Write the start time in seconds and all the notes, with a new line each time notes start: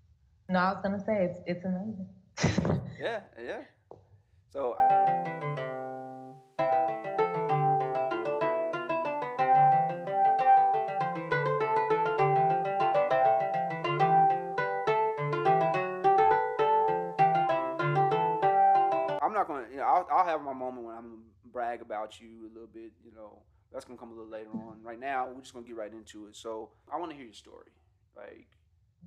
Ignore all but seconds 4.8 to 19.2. Already playing: C4
4.90 G3
5.07 F3
5.25 E3
5.41 D3
5.57 C3
6.59 C4 E4
6.72 B3
6.88 A3
7.04 G3
7.18 F3 A4
7.34 E3
7.49 D3 G4
7.80 C3
7.95 E4
8.11 A2 F4
8.25 D4
8.41 B2 E4
8.73 F4
8.89 E4
9.05 D4
9.22 B3
9.39 C3 C4
9.55 D3
9.72 E3
9.89 F3
10.07 G3
10.25 A3
10.39 C4 G4
10.57 B3
10.74 A3
10.88 G3
11.00 F3 C5
11.15 E3
11.31 D3 B4
11.45 C5
11.60 C3 A4
11.76 B4
11.90 E3 A4
12.05 F4
12.18 D3 G4
12.36 E3
12.50 F3
12.65 G3
12.80 A3 F4
12.94 B3 D4
13.10 C4 E4
13.25 A3
13.40 G3
13.54 F3
13.70 E3
13.84 D3 F4
14.00 E3 G4
14.30 F3
14.58 G3 B4
14.87 A3 A4
15.18 D3
15.33 F4
15.45 E3 G4
15.61 E4
15.74 F#3 F#4
16.04 G4
16.18 A4
16.31 B4
16.59 G3 A4
16.88 F3
17.19 E3 G4
17.35 F4
17.49 C3 E4
17.79 D3 F4
17.95 G4
18.11 E3 A4
18.42 G3 G4
18.75 F4
18.92 E4
19.08 D4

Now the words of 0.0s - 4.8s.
No, I was gonna say it's it's amazing. yeah, yeah. So